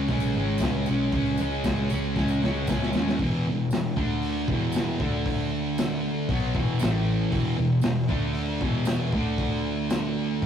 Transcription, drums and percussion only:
0.07 kick, open hi-hat, tambourine
0.20 tambourine
0.33 tambourine
0.58 kick, open hi-hat, tambourine
0.63 snare
0.86 tambourine
1.12 kick, open hi-hat, tambourine
1.26 tambourine
1.37 tambourine
1.51 tambourine
1.64 kick, snare, open hi-hat, tambourine
1.77 tambourine
1.90 tambourine
2.16 kick, snare, tambourine
2.28 tambourine
2.42 snare, tambourine
2.55 tambourine
2.67 kick, snare, tambourine
2.80 snare, tambourine
2.93 snare, tambourine
3.07 snare, tambourine
3.19 kick, open hi-hat
3.71 snare, open hi-hat, tambourine
3.97 kick
4.22 open hi-hat
4.48 kick
4.72 open hi-hat, tambourine
4.76 snare
5.00 kick
5.26 kick, open hi-hat
5.77 snare, open hi-hat, tambourine
6.29 kick, open hi-hat
6.55 kick
6.79 snare, open hi-hat, tambourine
7.32 kick, open hi-hat
7.81 snare, open hi-hat, tambourine
8.09 kick
8.34 open hi-hat
8.61 kick
8.85 snare, open hi-hat, tambourine
9.12 kick
9.38 kick, open hi-hat
9.89 snare, open hi-hat, tambourine

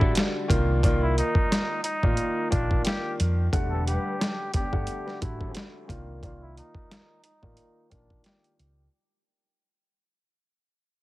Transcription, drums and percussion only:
0.01 kick
0.15 snare, closed hi-hat
0.50 kick, closed hi-hat
0.83 kick, closed hi-hat
1.18 closed hi-hat
1.35 kick
1.52 snare, closed hi-hat
1.84 closed hi-hat
2.03 kick
2.17 closed hi-hat
2.52 kick, closed hi-hat
2.71 kick
2.85 snare, closed hi-hat
3.20 closed hi-hat
3.53 kick, closed hi-hat
3.87 closed hi-hat
4.21 snare, closed hi-hat
4.54 kick, closed hi-hat
4.73 kick
4.87 closed hi-hat
5.08 snare
5.22 kick, closed hi-hat
5.41 kick
5.55 snare, closed hi-hat
5.89 kick, closed hi-hat
6.23 kick, closed hi-hat
6.57 closed hi-hat
6.75 kick
6.91 snare, closed hi-hat
7.24 closed hi-hat
7.43 kick
7.57 closed hi-hat
7.91 kick, closed hi-hat
8.10 kick
8.24 snare, closed hi-hat
8.44 closed hi-hat
8.59 closed hi-hat

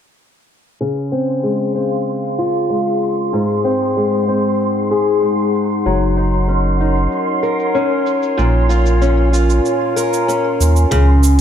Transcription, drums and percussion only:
0.82 cabasa
1.13 cabasa
1.29 cabasa
1.45 cabasa
1.77 cabasa
1.92 cabasa
2.08 cabasa
2.39 cabasa
2.55 cabasa
2.71 cabasa
3.02 cabasa
3.18 cabasa
3.34 cabasa
3.66 cabasa
3.81 cabasa
3.96 cabasa
4.28 cabasa
4.44 cabasa
4.60 cabasa
4.92 cabasa
5.07 cabasa
5.23 cabasa
5.55 cabasa
5.71 cabasa
5.86 cabasa
6.18 cabasa
6.33 cabasa
6.49 cabasa
6.80 cabasa
6.97 cabasa
7.12 cabasa
7.43 cabasa
7.59 cabasa
7.75 cabasa
8.07 cabasa
8.23 cabasa
8.39 cabasa
8.70 cabasa
8.86 cabasa
9.02 cabasa
9.34 cabasa
9.50 cabasa
9.66 cabasa
9.97 cabasa
10.13 cabasa
10.29 cabasa
10.61 cabasa
10.76 cabasa
10.92 kick, closed hi-hat, cabasa
11.24 cabasa

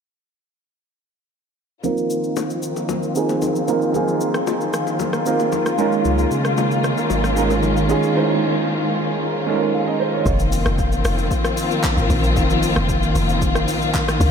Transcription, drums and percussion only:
1.84 low conga, shaker
1.97 shaker
2.10 shaker
2.24 shaker
2.36 high bongo, low bongo, shaker
2.50 shaker
2.63 shaker
2.76 high bongo, shaker
2.89 low bongo, low conga, shaker
3.03 shaker
3.15 shaker
3.29 low bongo, shaker
3.42 high bongo, low conga, shaker
3.56 shaker
3.68 low bongo, shaker
3.82 shaker
3.94 low conga, shaker
4.08 shaker
4.21 shaker
4.34 cross-stick, shaker
4.47 high bongo, low bongo, shaker
4.61 shaker
4.73 cross-stick, shaker
4.87 high bongo, shaker
4.99 low bongo, low conga, shaker
5.13 cross-stick, shaker
5.26 shaker
5.40 low bongo, shaker
5.52 high bongo, low conga, shaker
5.66 cross-stick, shaker
5.78 low bongo, shaker
5.92 shaker
6.05 low conga, shaker
6.18 shaker
6.31 shaker
6.45 cross-stick, shaker
6.57 high bongo, low bongo, shaker
6.71 shaker
6.84 cross-stick, shaker
6.98 high bongo, shaker
7.10 low bongo, low conga, shaker
7.24 cross-stick, shaker
7.36 shaker
7.50 low bongo, shaker
7.63 high bongo, low conga, shaker
7.77 shaker
7.89 low bongo, shaker
8.03 shaker
10.26 kick, shaker
10.39 shaker
10.52 open hi-hat, shaker
10.66 cross-stick, shaker
10.78 kick, shaker
10.92 shaker
11.05 cross-stick, open hi-hat, shaker
11.18 shaker
11.31 kick, shaker
11.45 cross-stick, shaker
11.57 open hi-hat, shaker
11.71 shaker
11.84 kick, clap, shaker
11.98 shaker
12.10 kick, open hi-hat, shaker
12.24 shaker
12.36 kick, shaker
12.50 shaker
12.63 open hi-hat, shaker
12.76 cross-stick, shaker
12.89 kick, shaker
13.03 shaker
13.15 open hi-hat, shaker
13.29 shaker
13.42 kick, shaker
13.55 cross-stick, shaker
13.68 open hi-hat, shaker
13.82 shaker
13.94 kick, clap, shaker
14.08 cross-stick, shaker
14.21 kick, open hi-hat, shaker

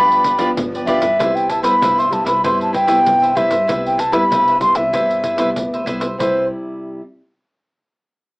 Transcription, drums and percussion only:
0.12 pandeiro
0.24 pandeiro
0.39 pandeiro
0.57 pandeiro
0.75 pandeiro
0.87 pandeiro
1.02 pandeiro
1.20 pandeiro
1.37 pandeiro
1.50 pandeiro
1.64 pandeiro
1.82 pandeiro
2.00 pandeiro
2.13 pandeiro
2.26 pandeiro
2.44 pandeiro
2.61 pandeiro
2.74 pandeiro
2.88 pandeiro
3.06 pandeiro
3.23 pandeiro
3.37 pandeiro
3.51 pandeiro
3.69 pandeiro
3.86 pandeiro
3.99 pandeiro
4.13 pandeiro
4.32 pandeiro
4.48 pandeiro
4.61 pandeiro
4.75 pandeiro
4.94 pandeiro
5.10 pandeiro
5.24 pandeiro
5.38 pandeiro
5.56 pandeiro
5.74 pandeiro
5.87 pandeiro
6.01 pandeiro
6.20 pandeiro

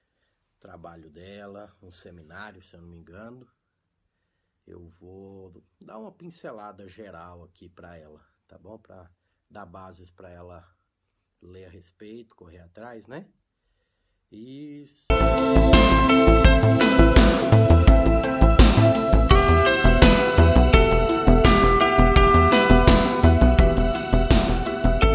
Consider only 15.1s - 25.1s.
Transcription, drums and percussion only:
15.20 closed hi-hat
15.38 closed hi-hat
15.56 closed hi-hat
15.73 kick, snare, closed hi-hat
15.92 closed hi-hat
16.09 closed hi-hat
16.27 closed hi-hat
16.45 kick, closed hi-hat
16.63 closed hi-hat
16.81 snare, closed hi-hat
16.99 closed hi-hat
17.16 kick, snare, closed hi-hat
17.34 closed hi-hat
17.52 closed hi-hat
17.70 closed hi-hat
17.87 kick, closed hi-hat
18.06 closed hi-hat
18.23 closed hi-hat
18.41 closed hi-hat
18.59 kick, snare, closed hi-hat
18.77 closed hi-hat
18.95 closed hi-hat
19.13 closed hi-hat
19.31 kick, closed hi-hat
19.48 closed hi-hat
19.66 closed hi-hat
19.84 closed hi-hat
20.02 kick, snare, closed hi-hat
20.20 closed hi-hat
20.38 closed hi-hat
20.56 closed hi-hat
20.73 kick, closed hi-hat
20.91 closed hi-hat
21.09 closed hi-hat
21.27 closed hi-hat
21.45 kick, snare, closed hi-hat
21.63 closed hi-hat
21.81 closed hi-hat
21.98 closed hi-hat
22.16 kick, closed hi-hat
22.34 closed hi-hat
22.52 snare, closed hi-hat
22.70 closed hi-hat
22.87 kick, snare, closed hi-hat
23.06 closed hi-hat
23.23 closed hi-hat
23.41 closed hi-hat
23.59 kick, closed hi-hat
23.77 closed hi-hat
23.95 closed hi-hat
24.13 closed hi-hat
24.31 kick, snare, closed hi-hat
24.48 closed hi-hat
24.66 closed hi-hat
24.84 closed hi-hat
25.02 kick, closed hi-hat

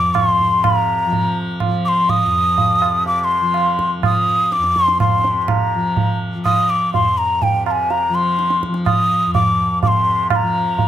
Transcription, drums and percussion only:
0.15 tabla na, tabla ge
0.40 tabla ge
0.64 tabla na, tabla ge
1.12 tabla tin, tabla ge
1.60 tabla na, tabla ge
2.09 tabla tin, tabla ge
2.58 tabla tin, tabla ge
2.82 tabla na
3.06 tabla tin
3.54 tabla na
3.79 tabla ke
4.03 tabla na, tabla ge
4.52 tabla te
4.64 tabla te
4.76 tabla ke
4.88 tabla te
5.00 tabla na, tabla ge
5.24 tabla te
5.48 tabla na, tabla ge
5.97 tabla tin, tabla ge
6.45 tabla na, tabla ge
6.94 tabla tin, tabla ge
7.42 tabla tin, tabla ge
7.66 tabla na
7.90 tabla tin
8.39 tabla te
8.50 tabla te
8.63 tabla ke
8.74 tabla te
8.86 tabla na, tabla ge
9.35 tabla tin, tabla ge
9.83 tabla tin, tabla ge
10.30 tabla na, tabla ge
10.79 tabla tin, tabla ge

